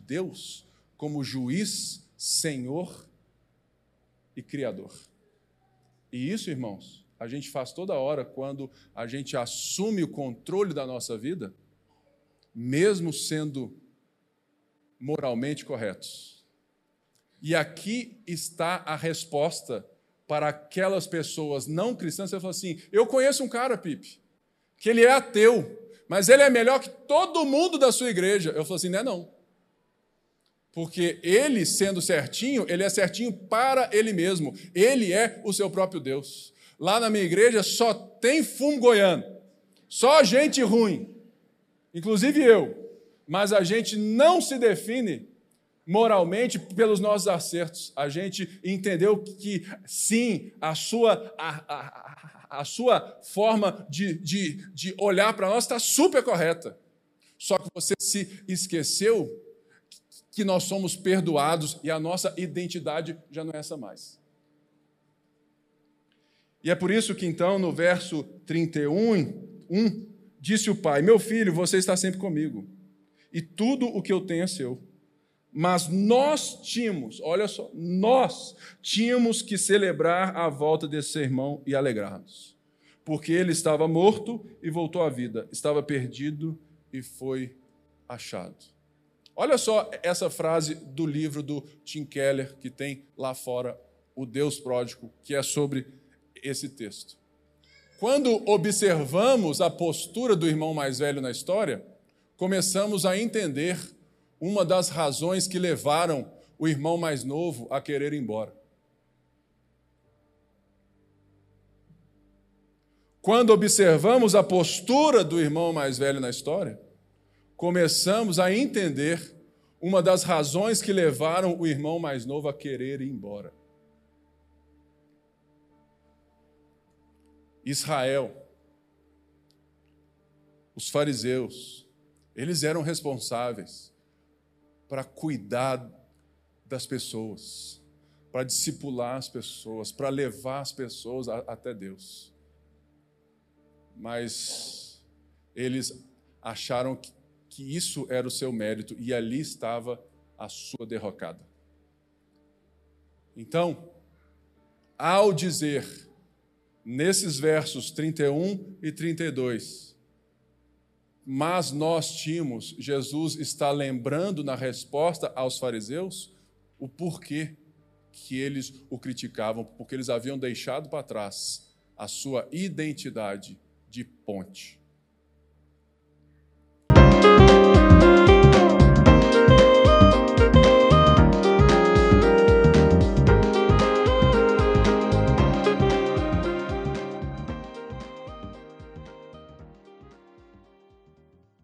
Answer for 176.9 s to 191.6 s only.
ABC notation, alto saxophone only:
X:1
M:4/4
L:1/16
Q:"Swing 16ths" 1/4=114
K:Cphr
V:1 name="Alto saxophone"
z2 A G3 E2 F2 G4 z2 | z2 B c3 e2 z2 B c3 e2 | z2 G A4- A B6 z2 | z2 G A3 c2 B2 A4 z2 |
z2 A G3 E2 F2 G4 z2 | z2 B c3 e2 z2 B c3 e2 | z2 G A F4 G6 z2 |]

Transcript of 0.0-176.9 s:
Deus como juiz, senhor e criador. E isso, irmãos, a gente faz toda hora quando a gente assume o controle da nossa vida, mesmo sendo moralmente corretos. E aqui está a resposta para aquelas pessoas não cristãs, você fala assim: eu conheço um cara, Pipe, que ele é ateu, mas ele é melhor que todo mundo da sua igreja. Eu falo assim: não é não. Porque ele, sendo certinho, ele é certinho para ele mesmo. Ele é o seu próprio Deus. Lá na minha igreja só tem fumo goiano, só gente ruim, inclusive eu. Mas a gente não se define moralmente pelos nossos acertos. A gente entendeu que, sim, a sua, a, a, a sua forma de, de, de olhar para nós está super correta. Só que você se esqueceu que nós somos perdoados e a nossa identidade já não é essa mais. E é por isso que, então, no verso 31, 1, disse o pai: Meu filho, você está sempre comigo, e tudo o que eu tenho é seu. Mas nós tínhamos, olha só, nós tínhamos que celebrar a volta desse irmão e alegrar-nos. Porque ele estava morto e voltou à vida, estava perdido e foi achado. Olha só essa frase do livro do Tim Keller, que tem lá fora, O Deus Pródigo, que é sobre esse texto. Quando observamos a postura do irmão mais velho na história, começamos a entender uma das razões que levaram o irmão mais novo a querer ir embora. Quando observamos a postura do irmão mais velho na história, começamos a entender uma das razões que levaram o irmão mais novo a querer ir embora. Israel, os fariseus, eles eram responsáveis para cuidar das pessoas, para discipular as pessoas, para levar as pessoas até Deus. Mas eles acharam que, que isso era o seu mérito e ali estava a sua derrocada. Então, ao dizer nesses versos 31 e 32, mas nós tínhamos, Jesus está lembrando na resposta aos fariseus o porquê que eles o criticavam, porque eles haviam deixado para trás a sua identidade de ponte.